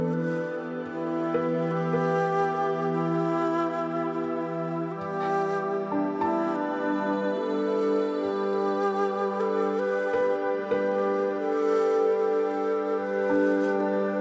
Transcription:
0.00 4.96 E3 medium
0.00 7.05 B3 medium
0.00 0.80 D4 soft
0.00 6.59 G4 medium
0.00 0.15 A4 loud
0.00 0.84 D5 medium
0.00 7.79 E5 medium
0.13 0.67 B4 loud
0.91 1.73 E4 medium
1.34 1.92 B4 medium
1.71 2.91 G4 loud
1.93 4.20 B4 medium
2.92 4.10 E4 loud
4.12 4.93 E4 medium
4.91 5.89 G4 loud
4.96 14.21 G3 medium
4.96 14.21 G4 medium
5.25 14.21 D4 medium
5.48 12.24 B4 medium
5.92 8.21 D4 soft
6.17 6.57 E4 medium
6.21 8.50 A5 medium
6.55 7.39 D4 medium
7.38 8.20 A4 medium
8.02 14.21 G5 medium
8.21 9.42 G4 loud
9.40 9.81 A4 medium
9.79 10.34 B4 loud
10.13 10.70 B4 medium
10.62 11.37 G4 medium
10.71 12.96 B4 medium
11.40 12.16 A4 loud
11.99 14.21 A4 medium
12.17 13.00 A4 medium
12.98 13.82 B4 loud
13.29 14.21 D4 soft
13.80 14.21 D4 medium

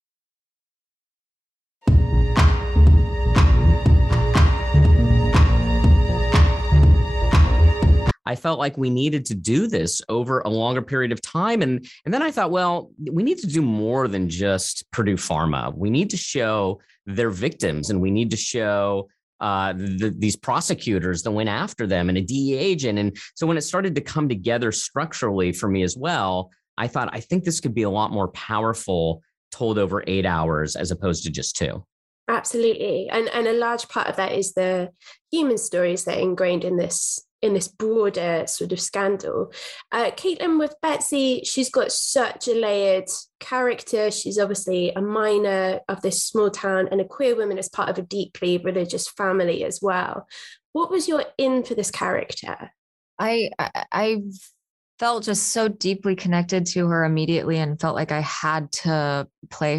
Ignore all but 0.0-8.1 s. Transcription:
1.87 1.97 A#1 medium
1.87 8.11 G#4 medium
1.87 8.11 D5 medium
1.87 8.11 A#5 medium
1.87 kick loud
2.13 2.22 A#1 medium
2.37 kick loud
2.37 clap loud
2.76 2.88 D2 medium
2.87 2.96 G#1 medium
2.87 kick loud
3.26 3.33 A#1 medium
3.36 kick loud
3.36 clap loud
3.50 3.63 A#1 medium
3.61 3.70 F2 medium
3.86 3.95 A#1 medium
3.86 kick loud
4.11 4.20 A#1 medium
4.11 clap medium
4.35 kick loud
4.35 clap loud
4.74 4.81 D2 medium
4.85 kick loud
4.99 5.06 A#2 medium
5.10 5.19 A#1 medium
5.24 5.31 A#1 medium
5.34 kick loud
5.34 clap loud
5.48 5.78 A#1 loud
5.84 5.93 A#1 medium
5.84 kick loud
6.09 6.18 A#1 medium
6.34 kick loud
6.34 clap loud
6.72 6.85 D2 loud
6.83 6.93 G#1 medium
6.83 kick loud
7.21 7.29 A#1 medium
7.33 kick loud
7.33 clap loud
7.46 7.59 A#1 medium
7.57 7.67 F2 medium
7.82 7.92 A#1 medium
7.82 kick loud
8.07 8.11 A#1 medium
8.07 kick medium
8.07 clap medium

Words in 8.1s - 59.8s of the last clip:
I felt like we needed to do this over a longer period of time. And, and then I thought, well, we need to do more than just Purdue Pharma. We need to show their victims and we need to show uh, the, these prosecutors that went after them and a DEA agent. And so when it started to come together structurally for me as well, I thought, I think this could be a lot more powerful told over eight hours as opposed to just two. Absolutely. And and a large part of that is the human stories that are ingrained in this in this broader sort of scandal. Uh, Kaitlyn with Betsy, she's got such a layered character. She's obviously a minor of this small town and a queer woman as part of a deeply religious family as well. What was your in for this character? I I felt just so deeply connected to her immediately and felt like I had to play